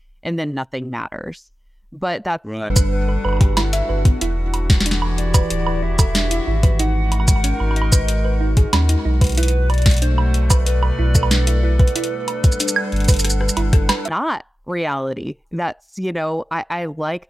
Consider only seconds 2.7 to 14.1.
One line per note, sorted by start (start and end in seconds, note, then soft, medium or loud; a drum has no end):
2.70 3.17 G1 loud
2.70 4.21 G3 medium
2.70 5.25 D4 medium
2.70 5.05 A4 medium
2.70 2.92 B4 loud
2.70 11.96 F#5 medium
2.76 10.41 F#4 medium
2.76 2.85 B4 loud
2.76 kick loud
2.76 shaker medium
2.92 3.85 B4 medium
3.09 3.17 B4 medium
3.25 3.82 G1 medium
3.25 3.33 B4 medium
3.25 high woodblock soft
3.29 high woodblock soft
3.33 high woodblock soft
3.37 high woodblock soft
3.41 3.54 G4 medium
3.41 kick loud
3.41 closed hi-hat soft
3.41 high woodblock soft
3.45 high woodblock soft
3.49 high woodblock soft
3.53 high woodblock soft
3.57 3.70 E4 loud
3.57 snare loud
3.57 closed hi-hat medium
3.57 high woodblock medium
3.73 3.82 E5 loud
3.73 closed hi-hat medium
3.89 4.12 G1 medium
3.89 4.02 B4 medium
4.05 4.14 B3 medium
4.05 kick loud
4.05 closed hi-hat medium
4.21 5.43 E1 loud
4.21 6.79 E3 medium
4.21 4.34 E4 loud
4.21 closed hi-hat medium
4.46 6.79 E4 medium
4.54 closed hi-hat soft
4.54 high woodblock soft
4.70 6.79 G4 medium
4.70 kick loud
4.70 snare loud
4.70 closed hi-hat medium
4.81 snare medium
4.86 4.94 D4 medium
4.86 closed hi-hat medium
4.91 snare medium
5.02 high woodblock soft
5.18 5.84 D5 loud
5.18 closed hi-hat soft
5.34 5.43 B4 loud
5.34 kick loud
5.34 closed hi-hat soft
5.34 high woodblock medium
5.34 shaker medium
5.50 5.84 D1 medium
5.50 closed hi-hat medium
5.67 5.75 B4 medium
5.67 high woodblock soft
5.83 6.40 E1 loud
5.83 5.91 E4 medium
5.83 6.79 E5 loud
5.99 6.07 A4 medium
5.99 kick loud
5.99 closed hi-hat medium
5.99 high woodblock medium
5.99 shaker medium
6.15 6.23 D4 medium
6.15 snare loud
6.15 closed hi-hat medium
6.31 6.36 E4 medium
6.31 closed hi-hat medium
6.47 7.53 G#1 loud
6.47 6.56 E4 medium
6.63 6.72 B4 loud
6.63 kick loud
6.63 closed hi-hat medium
6.79 9.38 G#3 medium
6.79 6.92 D#4 loud
6.79 7.72 F#5 loud
6.79 closed hi-hat medium
7.02 9.37 A#4 medium
7.06 9.37 D#4 medium
7.12 closed hi-hat soft
7.12 high woodblock soft
7.20 high woodblock soft
7.28 kick loud
7.28 closed hi-hat medium
7.28 high woodblock soft
7.28 shaker medium
7.36 high woodblock soft
7.44 7.53 C#4 medium
7.44 closed hi-hat medium
7.60 8.66 G#1 medium
7.60 high woodblock soft
7.71 high woodblock soft
7.76 8.37 D#5 loud
7.76 closed hi-hat soft
7.82 high woodblock soft
7.92 8.01 B4 loud
7.92 kick loud
7.92 shaker medium
8.08 closed hi-hat medium
8.25 8.33 B4 medium
8.41 8.49 D#4 medium
8.57 8.65 G#4 medium
8.57 kick loud
8.57 closed hi-hat medium
8.73 8.96 D#2 medium
8.73 8.82 C#4 medium
8.73 snare loud
8.73 closed hi-hat medium
8.73 high woodblock medium
8.89 8.94 D#4 medium
8.89 closed hi-hat medium
9.05 10.91 B1 medium
9.05 9.14 D#4 medium
9.21 9.30 B4 loud
9.21 kick loud
9.21 closed hi-hat soft
9.24 closed hi-hat soft
9.27 closed hi-hat soft
9.29 closed hi-hat soft
9.32 closed hi-hat soft
9.35 closed hi-hat soft
9.37 11.96 B2 medium
9.37 9.50 E4 loud
9.37 9.71 B4 loud
9.37 closed hi-hat medium
9.43 closed hi-hat medium
9.48 closed hi-hat soft
9.70 12.99 A3 medium
9.70 10.01 D5 loud
9.70 closed hi-hat soft
9.70 high woodblock soft
9.74 14.08 A4 medium
9.74 closed hi-hat soft
9.78 closed hi-hat soft
9.82 closed hi-hat soft
9.86 kick loud
9.86 snare loud
9.86 closed hi-hat soft
9.90 closed hi-hat soft
9.94 closed hi-hat soft
9.97 closed hi-hat soft
10.02 10.11 D4 medium
10.02 10.63 C5 loud
10.02 closed hi-hat medium
10.18 high woodblock medium
10.25 12.99 D5 medium
10.34 closed hi-hat soft
10.50 10.59 B4 loud
10.50 kick loud
10.50 closed hi-hat soft
10.50 high woodblock medium
10.50 shaker medium
10.66 11.59 B4 loud
10.66 closed hi-hat medium
10.83 10.91 B4 medium
10.83 high woodblock medium
10.99 11.88 B1 medium
10.99 11.07 E4 medium
11.15 11.23 A4 medium
11.15 kick loud
11.15 shaker medium
11.23 high woodblock medium
11.31 11.40 D4 medium
11.31 snare loud
11.31 closed hi-hat medium
11.47 11.52 E4 medium
11.47 closed hi-hat medium
11.63 11.72 E4 medium
11.63 14.08 B4 loud
11.79 11.88 B4 loud
11.79 kick loud
11.79 closed hi-hat soft
11.88 closed hi-hat soft
11.96 14.08 G3 medium
11.96 12.08 E4 loud
11.96 closed hi-hat medium
12.04 closed hi-hat soft
12.13 14.08 D4 medium
12.28 closed hi-hat soft
12.28 high woodblock soft
12.35 14.08 F#5 medium
12.44 kick loud
12.44 closed hi-hat medium
12.44 shaker soft
12.52 shaker soft
12.60 12.69 D4 medium
12.60 closed hi-hat medium
12.60 shaker soft
12.68 shaker medium
12.76 14.08 B4 medium
12.76 high woodblock medium
12.92 13.49 G1 loud
12.92 closed hi-hat soft
12.96 closed hi-hat soft
13.00 closed hi-hat soft
13.04 closed hi-hat soft
13.08 13.17 B4 loud
13.08 kick loud
13.08 closed hi-hat soft
13.08 shaker medium
13.12 closed hi-hat soft
13.16 closed hi-hat soft
13.19 closed hi-hat soft
13.19 shaker medium
13.25 cross-stick medium
13.25 closed hi-hat medium
13.30 shaker medium
13.41 13.49 B4 medium
13.41 cross-stick medium
13.49 shaker medium
13.57 13.89 G1 medium
13.57 13.65 E4 medium
13.57 closed hi-hat soft
13.57 high woodblock soft
13.73 13.82 A4 loud
13.73 kick loud
13.73 cross-stick medium
13.73 closed hi-hat medium
13.89 14.02 B4 medium
13.89 cross-stick medium
13.89 snare loud
13.89 closed hi-hat medium
13.89 high woodblock medium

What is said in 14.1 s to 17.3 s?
not reality. That's, you know, I, I like